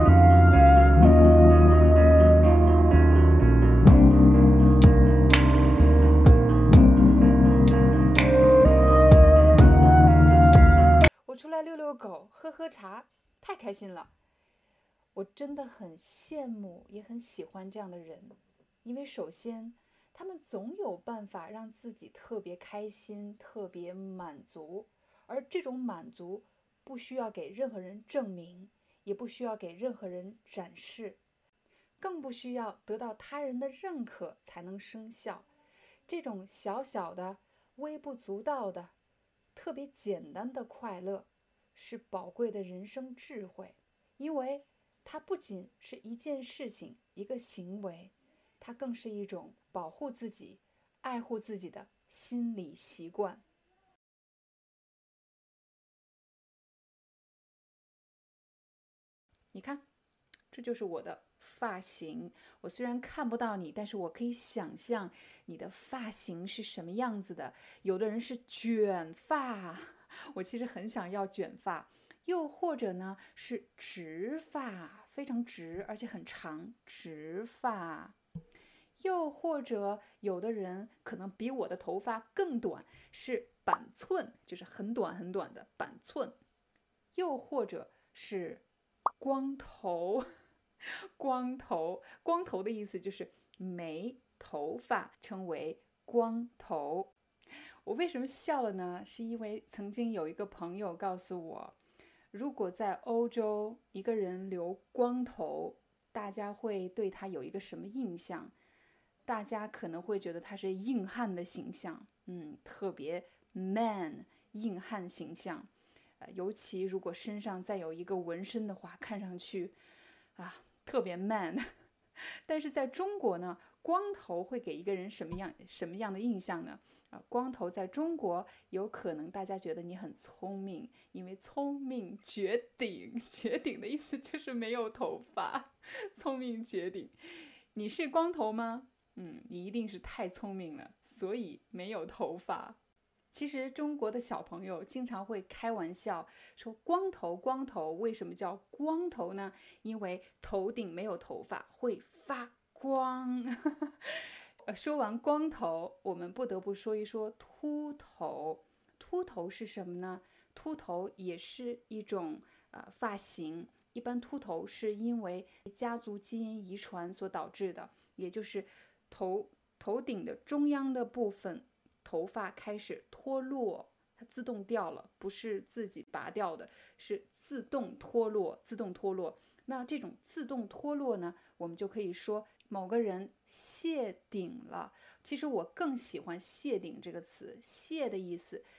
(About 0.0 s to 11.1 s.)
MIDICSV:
0, 0, Header, 1, 6, 480
1, 0, Start_track
1, 0, Key_signature, -3, "minor"
1, 0, Tempo, 952381
1, 510, Time_signature, 6, 3, 24, 8
1, 5583, End_track
2, 0, Start_track
2, 0, Title_t, "Soft synth lead"
2, 0, Program_c, 0, 80
2, 40, Note_on_c, 0, 77, 105
2, 526, Note_on_c, 0, 75, 84
2, 534, Note_off_c, 0, 77, 0
2, 1718, Note_off_c, 0, 75, 0
2, 4116, Note_on_c, 0, 72, 84
2, 4356, Note_on_c, 0, 75, 111
2, 4364, Note_off_c, 0, 72, 0
2, 4838, Note_on_c, 0, 78, 105
2, 4846, Note_off_c, 0, 75, 0
2, 5077, Note_on_c, 0, 77, 124
2, 5085, Note_off_c, 0, 78, 0
2, 5553, Note_on_c, 0, 75, 99
2, 5561, Note_off_c, 0, 77, 0
2, 5583, Note_off_c, 0, 75, 0
2, 5583, End_track
3, 0, Start_track
3, 0, Title_t, "Reed electric piano"
3, 0, Program_c, 1, 4
3, 0, Control_c, 1, 64, 127
3, 0, Note_on_c, 1, 49, 50
3, 0, Note_on_c, 1, 51, 57
3, 0, Note_on_c, 1, 58, 46
3, 0, Note_on_c, 1, 61, 46
3, 0, Note_on_c, 1, 63, 61
3, 476, Note_off_c, 1, 51, 0
3, 483, Note_off_c, 1, 49, 0
3, 485, Note_on_c, 1, 51, 58
3, 491, Note_off_c, 1, 58, 0
3, 499, Note_off_c, 1, 61, 0
3, 502, Note_on_c, 1, 54, 47
3, 507, Note_off_c, 1, 63, 0
3, 517, Note_on_c, 1, 58, 48
3, 531, Note_on_c, 1, 61, 52
3, 547, Note_on_c, 1, 65, 57
3, 1918, Note_off_c, 1, 51, 0
3, 1926, Note_off_c, 1, 54, 0
3, 1928, Note_on_c, 1, 50, 51
3, 1933, Note_off_c, 1, 58, 0
3, 1941, Note_off_c, 1, 61, 0
3, 1943, Note_on_c, 1, 55, 58
3, 1948, Note_off_c, 1, 65, 0
3, 1956, Control_c, 1, 64, 0
3, 1958, Note_on_c, 1, 58, 58
3, 1962, Note_on_c, 1, 48, 58
3, 1972, Note_off_c, 1, 50, 0
3, 1974, Note_on_c, 1, 60, 62
3, 1988, Note_on_c, 1, 62, 69
3, 2036, Control_c, 1, 64, 127
3, 3366, Note_off_c, 1, 55, 0
3, 3369, Note_on_c, 1, 50, 46
3, 3374, Note_off_c, 1, 58, 0
3, 3376, Note_off_c, 1, 48, 0
3, 3382, Note_off_c, 1, 60, 0
3, 3382, Note_on_c, 1, 55, 63
3, 3389, Note_off_c, 1, 62, 0
3, 3397, Note_on_c, 1, 58, 64
3, 3400, Note_on_c, 1, 48, 66
3, 3412, Note_off_c, 1, 50, 0
3, 3412, Note_on_c, 1, 60, 59
3, 4806, Note_off_c, 1, 55, 0
3, 4808, Note_on_c, 1, 51, 59
3, 4813, Note_off_c, 1, 58, 0
3, 4815, Note_off_c, 1, 48, 0
3, 4821, Note_off_c, 1, 60, 0
3, 4822, Note_on_c, 1, 49, 55
3, 4838, Control_c, 1, 64, 0
3, 4838, Note_on_c, 1, 58, 50
3, 4854, Note_on_c, 1, 61, 48
3, 4869, Note_on_c, 1, 63, 58
3, 4918, Control_c, 1, 64, 127
3, 5583, Note_off_c, 1, 49, 0
3, 5583, Note_off_c, 1, 51, 0
3, 5583, Note_off_c, 1, 58, 0
3, 5583, Note_off_c, 1, 61, 0
3, 5583, Note_off_c, 1, 63, 0
3, 5583, End_track
4, 0, Start_track
4, 0, Title_t, "Clean electric guitar"
4, 0, Program_c, 2, 27
4, 0, Note_on_c, 2, 51, 64
4, 0, Note_on_c, 2, 54, 47
4, 0, Note_on_c, 2, 65, 56
4, 28, Note_on_c, 2, 61, 51
4, 143, Note_off_c, 2, 54, 0
4, 149, Note_on_c, 2, 54, 47
4, 262, Note_off_c, 2, 61, 0
4, 268, Note_on_c, 2, 61, 50
4, 378, Note_off_c, 2, 54, 0
4, 384, Note_on_c, 2, 54, 50
4, 509, Note_off_c, 2, 65, 0
4, 510, Note_off_c, 2, 51, 0
4, 512, Note_on_c, 2, 51, 68
4, 517, Note_on_c, 2, 65, 65
4, 622, Note_off_c, 2, 54, 0
4, 628, Note_on_c, 2, 54, 51
4, 749, Note_off_c, 2, 61, 0
4, 755, Note_on_c, 2, 61, 48
4, 858, Note_off_c, 2, 54, 0
4, 864, Note_on_c, 2, 54, 52
4, 981, Note_off_c, 2, 61, 0
4, 987, Note_on_c, 2, 61, 52
4, 1102, Note_off_c, 2, 54, 0
4, 1108, Note_on_c, 2, 54, 52
4, 1223, Note_off_c, 2, 65, 0
4, 1224, Note_off_c, 2, 51, 0
4, 1226, Note_on_c, 2, 51, 66
4, 1231, Note_on_c, 2, 65, 51
4, 1341, Note_off_c, 2, 54, 0
4, 1347, Note_on_c, 2, 54, 47
4, 1461, Note_off_c, 2, 61, 0
4, 1467, Note_on_c, 2, 61, 50
4, 1585, Note_off_c, 2, 54, 0
4, 1591, Note_on_c, 2, 54, 52
4, 1707, Note_off_c, 2, 61, 0
4, 1713, Note_on_c, 2, 61, 43
4, 1819, Note_off_c, 2, 54, 0
4, 1825, Note_on_c, 2, 54, 46
4, 1950, Note_off_c, 2, 51, 0
4, 1950, Note_off_c, 2, 65, 0
4, 1952, Note_on_c, 2, 48, 69
4, 1957, Note_on_c, 2, 62, 60
4, 1996, Note_off_c, 2, 54, 0
4, 2000, Note_off_c, 2, 61, 0
4, 2070, Note_on_c, 2, 51, 52
4, 2187, Note_on_c, 2, 58, 46
4, 2314, Note_off_c, 2, 51, 0
4, 2316, Note_on_c, 2, 51, 45
4, 2432, Note_off_c, 2, 58, 0
4, 2434, Note_on_c, 2, 58, 50
4, 2552, Note_off_c, 2, 51, 0
4, 2554, Note_on_c, 2, 51, 52
4, 2666, Note_off_c, 2, 48, 0
4, 2668, Note_off_c, 2, 62, 0
4, 2671, Note_on_c, 2, 48, 65
4, 2675, Note_on_c, 2, 62, 52
4, 2792, Note_off_c, 2, 51, 0
4, 2794, Note_on_c, 2, 51, 48
4, 2911, Note_off_c, 2, 58, 0
4, 2913, Note_on_c, 2, 58, 52
4, 3033, Note_off_c, 2, 51, 0
4, 3035, Note_on_c, 2, 51, 50
4, 3156, Note_off_c, 2, 58, 0
4, 3158, Note_on_c, 2, 58, 49
4, 3270, Note_off_c, 2, 51, 0
4, 3272, Note_on_c, 2, 51, 55
4, 3389, Note_off_c, 2, 48, 0
4, 3392, Note_off_c, 2, 62, 0
4, 3395, Note_on_c, 2, 48, 76
4, 3398, Note_on_c, 2, 62, 58
4, 3511, Note_off_c, 2, 51, 0
4, 3513, Note_on_c, 2, 51, 53
4, 3634, Note_off_c, 2, 58, 0
4, 3636, Note_on_c, 2, 58, 53
4, 3752, Note_off_c, 2, 51, 0
4, 3754, Note_on_c, 2, 51, 50
4, 3884, Note_off_c, 2, 58, 0
4, 3886, Note_on_c, 2, 58, 54
4, 3995, Note_off_c, 2, 51, 0
4, 3997, Note_on_c, 2, 51, 49
4, 4107, Note_off_c, 2, 48, 0
4, 4110, Note_off_c, 2, 62, 0
4, 4113, Note_on_c, 2, 48, 68
4, 4116, Note_on_c, 2, 62, 53
4, 4233, Note_off_c, 2, 51, 0
4, 4235, Note_on_c, 2, 51, 53
4, 4358, Note_off_c, 2, 58, 0
4, 4360, Note_on_c, 2, 58, 55
4, 4471, Note_off_c, 2, 51, 0
4, 4473, Note_on_c, 2, 51, 53
4, 4590, Note_off_c, 2, 58, 0
4, 4592, Note_on_c, 2, 58, 48
4, 4717, Note_off_c, 2, 51, 0
4, 4719, Note_on_c, 2, 51, 51
4, 4831, Note_off_c, 2, 48, 0
4, 4833, Note_off_c, 2, 62, 0
4, 4837, Note_off_c, 2, 51, 0
4, 4837, Note_on_c, 2, 51, 67
4, 4842, Note_on_c, 2, 65, 58
4, 4952, Note_on_c, 2, 54, 54
4, 5074, Note_off_c, 2, 58, 0
4, 5076, Note_on_c, 2, 61, 56
4, 5188, Note_off_c, 2, 54, 0
4, 5194, Note_on_c, 2, 54, 54
4, 5300, Note_off_c, 2, 61, 0
4, 5306, Note_on_c, 2, 61, 53
4, 5425, Note_off_c, 2, 54, 0
4, 5432, Note_on_c, 2, 54, 51
4, 5545, Note_off_c, 2, 65, 0
4, 5547, Note_off_c, 2, 51, 0
4, 5549, Note_on_c, 2, 51, 69
4, 5551, Note_on_c, 2, 65, 58
4, 5583, Note_off_c, 2, 51, 0
4, 5583, Note_off_c, 2, 54, 0
4, 5583, Note_off_c, 2, 61, 0
4, 5583, Note_off_c, 2, 65, 0
4, 5583, End_track
5, 0, Start_track
5, 0, Title_t, "Fingered electric bass"
5, 0, Program_c, 3, 33
5, 36, Note_on_c, 3, 41, 79
5, 253, Note_off_c, 3, 41, 0
5, 277, Note_on_c, 3, 37, 79
5, 515, Note_off_c, 3, 37, 0
5, 515, Note_on_c, 3, 39, 88
5, 1453, Note_off_c, 3, 39, 0
5, 1477, Note_on_c, 3, 39, 74
5, 1693, Note_off_c, 3, 39, 0
5, 1720, Note_on_c, 3, 34, 79
5, 1935, Note_off_c, 3, 34, 0
5, 1956, Note_on_c, 3, 36, 83
5, 2893, Note_off_c, 3, 36, 0
5, 2920, Note_on_c, 3, 38, 73
5, 3160, Note_off_c, 3, 38, 0
5, 3160, Note_on_c, 3, 34, 76
5, 3397, Note_off_c, 3, 34, 0
5, 3397, Note_on_c, 3, 36, 82
5, 4333, Note_off_c, 3, 36, 0
5, 4360, Note_on_c, 3, 36, 78
5, 4599, Note_off_c, 3, 36, 0
5, 4599, Note_on_c, 3, 38, 74
5, 4814, Note_off_c, 3, 38, 0
5, 4835, Note_on_c, 3, 39, 95
5, 5583, Note_off_c, 3, 39, 0
5, 5583, End_track
6, 0, Start_track
6, 0, Title_t, "Drums"
6, 1952, Note_on_c, 9, 36, 98
6, 1954, Note_on_c, 9, 42, 58
6, 2002, Note_off_c, 9, 36, 0
6, 2004, Note_off_c, 9, 42, 0
6, 2429, Note_on_c, 9, 42, 71
6, 2438, Note_on_c, 9, 36, 73
6, 2479, Note_off_c, 9, 42, 0
6, 2489, Note_off_c, 9, 36, 0
6, 2673, Note_on_c, 9, 42, 63
6, 2689, Note_on_c, 9, 26, 93
6, 2724, Note_off_c, 9, 42, 0
6, 2739, Note_off_c, 9, 26, 0
6, 3156, Note_on_c, 9, 36, 76
6, 3158, Note_on_c, 9, 42, 62
6, 3207, Note_off_c, 9, 36, 0
6, 3209, Note_off_c, 9, 42, 0
6, 3393, Note_on_c, 9, 36, 94
6, 3394, Note_on_c, 9, 42, 63
6, 3443, Note_off_c, 9, 36, 0
6, 3444, Note_off_c, 9, 42, 0
6, 3869, Note_on_c, 9, 42, 72
6, 3919, Note_off_c, 9, 42, 0
6, 4109, Note_on_c, 9, 42, 61
6, 4125, Note_on_c, 9, 26, 85
6, 4159, Note_off_c, 9, 42, 0
6, 4175, Note_off_c, 9, 26, 0
6, 4594, Note_on_c, 9, 36, 82
6, 4596, Note_on_c, 9, 42, 62
6, 4645, Note_off_c, 9, 36, 0
6, 4646, Note_off_c, 9, 42, 0
6, 4831, Note_on_c, 9, 36, 98
6, 4833, Note_on_c, 9, 42, 60
6, 4881, Note_off_c, 9, 36, 0
6, 4883, Note_off_c, 9, 42, 0
6, 5309, Note_on_c, 9, 42, 74
6, 5317, Note_on_c, 9, 36, 83
6, 5359, Note_off_c, 9, 42, 0
6, 5367, Note_off_c, 9, 36, 0
6, 5549, Note_on_c, 9, 42, 60
6, 5565, Note_on_c, 9, 26, 82
6, 5583, Note_off_c, 9, 26, 0
6, 5583, Note_off_c, 9, 42, 0
6, 5583, End_track
0, 0, End_of_file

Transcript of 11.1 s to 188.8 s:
我出来遛遛狗，喝喝茶，太开心了。我真的很羡慕，也很喜欢这样的人，因为首先他们总有办法让自己特别开心、特别满足，而这种满足不需要给任何人证明，也不需要给任何人展示。更不需要得到他人的认可才能生效，这种小小的微不足道的、特别简单的快乐，是宝贵的人生智慧，因为它不仅是一件事情、一个行为，它更是一种保护自己、爱护自己的心理习惯。你看，这就是我的发型。我虽然看不到你，但是我可以想象你的发型是什么样子的。有的人是卷发，我其实很想要卷发；又或者呢是直发，非常直而且很长，直发；又或者有的人可能比我的头发更短，是板寸，就是很短很短的板寸；又或者是。光头，光头，光头的意思就是没头发，称为光头。我为什么笑了呢？是因为曾经有一个朋友告诉我，如果在欧洲一个人留光头，大家会对他有一个什么印象？大家可能会觉得他是硬汉的形象，嗯，特别 man 硬汉形象。尤其如果身上再有一个纹身的话，看上去 啊特别 man。但是在中国呢，光头会给一个人什么样什么样的印象呢？啊，光头在中国有可能大家觉得你很聪明，因为聪明绝顶，绝顶的意思就是没有头发，聪明绝顶。你是光头吗？嗯，你一定是太聪明了，所以没有头发。其实中国的小朋友经常会开玩笑说：“光头，光头，为什么叫光头呢？因为头顶没有头发，会发光。”呃，说完光头，我们不得不说一说秃头。秃头是什么呢？秃头也是一种呃发型，一般秃头是因为家族基因遗传所导致的，也就是头头顶的中央的部分。头发开始脱落，它自动掉了，不是自己拔掉的，是自动脱落。自动脱落，那这种自动脱落呢，我们就可以说某个人谢顶了。其实我更喜欢“谢顶”这个词，“谢”的意思